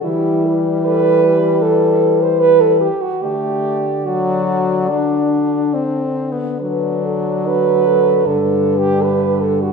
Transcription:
<<
  \new Staff \with { instrumentName = "French horn" } { \time 4/4 \key d \mixolydian \tempo 4 = 73 g'8 b'8 a'8 g'8 b'4. r8 | d''2.~ d''8 r8 | b'8 a'8 fis'8 a'8 b'4 g'4 | }
  \new Staff \with { instrumentName = "French horn" } { \time 4/4 \key d \mixolydian e'8. r16 b'4 a'8. c''16 b'16 a'16 g'16 fis'16 | g'4 fis'2 r4 | d'4 b'4 \tuplet 3/2 { a'4 g'8 } b'8 a'16 fis'16 | }
  \new Staff \with { instrumentName = "French horn" } { \clef bass \time 4/4 \key d \mixolydian g2.~ g8 r8 | a4 fis4 d'4 \tuplet 3/2 { c'4 b8 } | fis2 d2 | }
  \new Staff \with { instrumentName = "French horn" } { \clef bass \time 4/4 \key d \mixolydian e2.~ e8 r8 | d1~ | d2 g,2 | }
>>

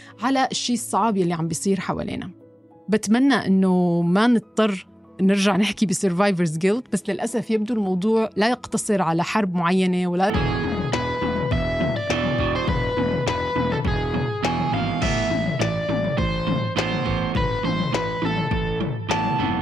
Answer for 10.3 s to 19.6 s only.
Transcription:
<<
  \new Staff \with { instrumentName = "Overdriven electric guitar" } { \time 4/4 \key a \minor \tempo 4 = 103 gis'4 b'4 e''8. d''4 c''16 | b'4 b'8. a'16 gis'4 gis''8 f''8 | e''4 d''4 c''4 c''4 | b'8 c''8 b'8 a'4 r8 a''4 | }
  \new Staff \with { instrumentName = "Clean electric guitar" } { \clef bass \time 4/4 \key a \minor <e, b, e>8 <e, b,>8 <e, b,>8 <e, b,>8 <e, b,>8 <e, b,>8 <e, b, e>8 <e, b, e>8 | <e, b,>8 <e, b,>8 <e, b,>8 <e, b,>8 <e, b,>8 <e, b,>8 <e, b, e>8 <e, b, e>8 | <a, e b>8 <a, e>8 <a, e>8 <a, e>8 <a, e>8 <a, e>8 <a, e b>8 <a, e b>8 | <a, e>8 <a, e>8 <a, e>8 <a, e>8 <a, e>8 <a, e>8 <a, e b>8 <a, e b>8 | }
  \new Staff \with { instrumentName = "Fingered electric bass" } { \clef bass \time 4/4 \key a \minor e,,8 e,,8 e,,8 e,,8 e,,4 e,,8 e,,8 | e,,8 e,,8 e,,8 e,,8 e,,4 e,,8 gis,,8 | a,,8 a,,8 a,,8 a,,8 a,,4 a,,8 a,,8 | a,,8 a,,8 a,,8 a,,8 a,,4 a,,8 f,,8 | }
  \new DrumStaff \with { instrumentName = "Drums" } \drummode { \time 4/4 <bd tomfh>8 toml16 tomfh16 sn8 toml16 tomfh16 bd8 <tomfh toml>8 sn16 tomfh16 bd8 | <bd tomfh>8 toml16 tomfh16 sn8 toml16 tomfh16 bd8 tomfh8 sn16 tomfh16 toml8 | <cymc bd tomfh>8 toml16 tomfh16 sn8 toml16 tomfh16 bd8 <tomfh toml>8 sn16 tomfh16 bd8 | <bd tomfh>8 toml16 tomfh16 sn8 toml16 tomfh16 bd8 tomfh8 sn16 tomfh16 toml8 | }
>>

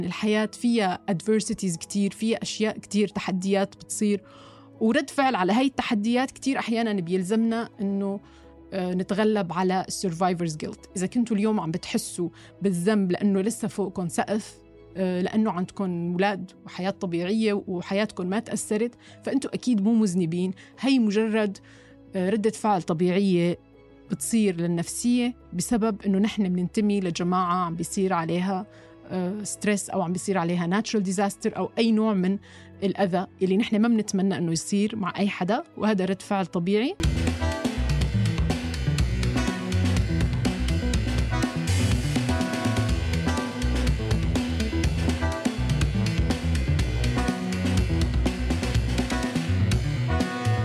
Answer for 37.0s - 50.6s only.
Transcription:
<<
  \new Staff \with { instrumentName = "Horn section" } { \time 4/4 \key e \minor \tempo 4 = 123 r8. <d' e' g'>16 r2. | r8. <b e' fis'>16 r2. | r8. <b e' fis'>16 r4. r16 <b e' fis'>4~ <b e' fis'>16 | r8. <d' e' g'>16 r2. |
r8. <d' e' g'>16 r2. | r8. <b e' fis'>16 r2. | r8. <b e' fis'>16 r4. r16 <b e' fis'>4~ <b e' fis'>16 | }
  \new Staff \with { instrumentName = "Picked electric bass" } { \clef bass \time 4/4 \key e \minor d16 r4 a16 r16 d16 d16 g16 e16 r16 b16 r8 d16 | r8 b,16 r16 fis16 fis8. a,16 e16 b,16 r16 fis16 r16 e16 b16 | a,16 r4 e16 r16 a,16 a,16 d16 b,16 r16 fis16 r8 a,16 | r8 e16 r16 b16 b8. d16 a16 e16 r16 b16 r16 a16 e'16 |
d16 r4 a16 r16 d16 d16 g16 e16 r16 b16 r8 d16 | r8 b,16 r16 fis16 fis8. a,16 e16 b,16 r16 fis16 r16 e16 b16 | a,16 r4 e16 r16 a,16 a,16 d16 b,16 r16 fis16 r8 a,16 | }
  \new Staff \with { instrumentName = "Detuned saw bass" } { \clef bass \time 4/4 \key e \minor e,8 r16 e,16 r8 b,,8 r16 a,16 r16 e,16 r16 e,16 b,,16 e,16 | b,,8 r16 b,,16 r8 fis,8 r16 e,16 r16 b,,16 r16 b,,16 fis,16 b,,16 | b,,8 r16 b,,16 r8 fis,8 b,16 r8 e,16 r8 a,16 r16 | e,8 r16 e,16 r8 b,,8 r16 a,16 r16 e,16 r16 e,16 b,,16 e,16 |
e,8 r16 e,16 r8 b,,8 r16 a,16 r16 e,16 r16 e,16 b,,16 e,16 | b,,8 r16 b,,16 r8 fis,8 r16 e,16 r16 b,,16 r16 b,,16 fis,16 b,,16 | b,,8 r16 b,,16 r8 fis,8 b,16 r8 e,16 r8 a,16 r16 | }
  \new DrumStaff \with { instrumentName = "Drums" } \drummode { \time 4/4 <bd cymr>16 sn16 <cymr sn>8 cymr16 <cymr sn>8 cymr16 <bd cymr>8 cymr16 bd16 <cymr sn>8 cymr8 | <bd cymr>8 cymr16 sn16 <cymr sn>8 cymr16 sn16 <bd cymr>8 <bd cymr>16 bd16 <cymr sn>8 cymr8 | <bd cymr>16 sn16 <bd cymr>8 <cymr sn>8 hho16 sn16 <bd cymr>8 <cymr sn>16 <cymr sn>16 <cymr sn>16 <cymr sn>16 <cymr sn>16 <cymr sn>16 | <bd cymr>8 cymr16 sn16 <cymr sn>8 cymr16 sn16 <bd cymr>8 <bd cymr>16 bd16 <cymr sn>8 cymr8 |
<bd cymr>16 sn16 <cymr sn>8 cymr16 <cymr sn>8 cymr16 <bd cymr>8 cymr16 bd16 <cymr sn>8 cymr8 | <bd cymr>8 cymr16 sn16 <cymr sn>8 cymr16 sn16 <bd cymr>8 <bd cymr>16 bd16 <cymr sn>8 <cymr sn>16 <cymr sn>16 | <bd cymr>16 sn16 <cymr sn>16 <cymr sn>16 <cymr sn>16 <cymr sn>8. <bd cymr>4 <cymr sn>8 cymr8 | }
>>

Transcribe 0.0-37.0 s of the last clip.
الحياة فيها adversities كتير فيها أشياء كتير تحديات بتصير. ورد فعل على هاي التحديات كتير أحيانا بيلزمنا أنه آه، نتغلب على ال survivor's guilt إذا كنتوا اليوم عم بتحسوا بالذنب لأنه لسه فوقكم سقف لأنه عندكم أولاد وحياة طبيعية وحياتكم ما تأثرت فانتم أكيد مو مذنبين. هي مجرد آه، ردة فعل طبيعية بتصير للنفسية بسبب إنه نحن بننتمي لجماعة عم بيصير عليها stress آه، أو عم بيصير عليها natural disaster أو أي نوع من الأذى اللي نحن ما بنتمنى إنه يصير مع أي حدا وهذا رد فعل طبيعي.